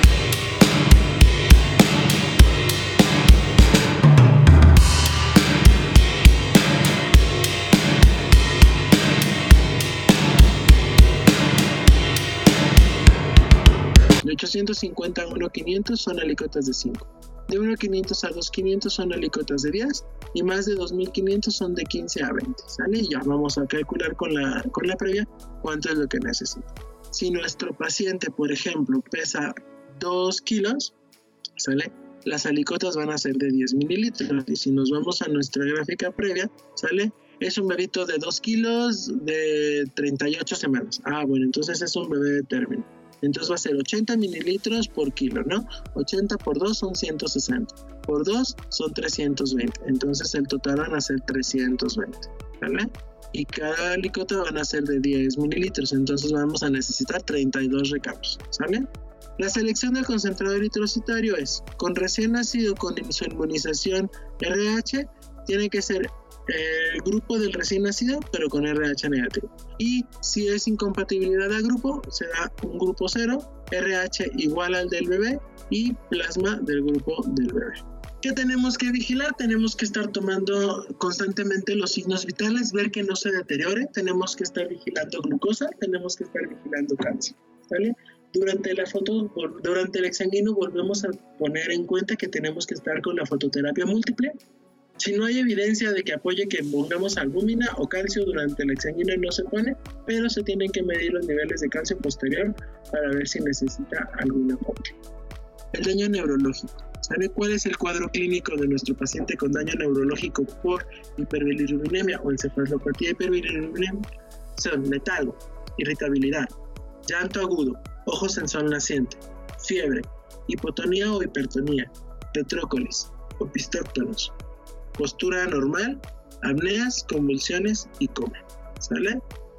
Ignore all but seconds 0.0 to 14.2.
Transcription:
\new DrumStaff \with { instrumentName = "Drums" } \drummode { \time 4/4 \tempo 4 = 101 <bd cymr>8 cymr8 <cymr sn>8 <bd cymr>8 <bd cymr>8 <bd cymr>8 <cymr sn>8 <cymr sn>8 | <bd cymr>8 cymr8 <cymr sn>8 <bd cymr>8 <bd sn>16 sn8 tommh16 toml8 tomfh16 tomfh16 | <cymc bd>8 cymr8 <cymr sn>8 <bd cymr>8 <bd cymr>8 <bd cymr>8 <cymr sn>8 <cymr sn>8 | <bd cymr>8 cymr8 <cymr sn>8 <bd cymr>8 <bd cymr>8 <bd cymr>8 <cymr sn>8 cymr8 |
<bd cymr>8 cymr8 <cymr sn>8 <bd cymr>8 <bd cymr>8 <bd cymr>8 <cymr sn>8 <cymr sn>8 | <bd cymr>8 cymr8 <cymr sn>8 <bd cymr>8 bd8 bd16 bd16 bd8 bd16 sn16 | }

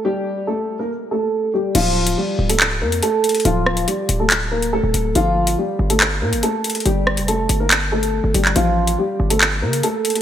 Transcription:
<<
  \new Staff \with { instrumentName = "Grand piano" } { \time 4/4 \key d \minor \tempo 4 = 141 <g g'>4 <a a'>8. <bes bes'>16 r8 <a a'>4 <g g'>8 | <f f'>4 <g g'>8. <a a'>16 r8 <bes bes'>8 <a a'>4 | <f f'>4 <g g'>8. <a a'>16 r8 <bes bes'>8 <a a'>4 | <f f'>4 <g g'>8. <a a'>16 r8 <bes bes'>8 <a a'>4 |
<g g'>4 <a a'>8. <bes bes'>16 r8 <a a'>4 <g g'>8 | <f f'>4 <g g'>8. <a a'>16 r8 <bes bes'>8 <a a'>4 | }
  \new Staff \with { instrumentName = "808-style bass" } { \clef bass \time 4/4 \key d \minor r1 | d,,4 r8 cis,,4 f,8 r4 | d,,4 r8 d,,4.~ d,,16 d,,16 d,,8 | g,,4 r8 g,,4 bes,16 g,,16 r4 |
g,,8. f,,8. g,,4.~ g,,16 g,,16 g,,8 | a,,4 r8 g,,4 cis8 r4 | }
  \new DrumStaff \with { instrumentName = "Drums" } \drummode { \time 4/4 r4 r4 r4 r4 | <cymc hh>8. hh16 r8. hh16 hc8. hh16 hh8 hh32 hh32 hh32 hh32 | hh8 ss16 hh16 hh8 hh8 <hc hh>8. hh16 r8 hh8 | hh8. hh16 r8. hh16 hc8. hh16 hh8 hh32 hh32 hh32 hh32 |
hh8 ss16 hh16 hh8 hh8 <hc hh>8. hh16 r8 hh16 hc16 | hh8. hh16 r8. hh16 hc8. hh16 hh8 hh32 hh32 hh16 | }
>>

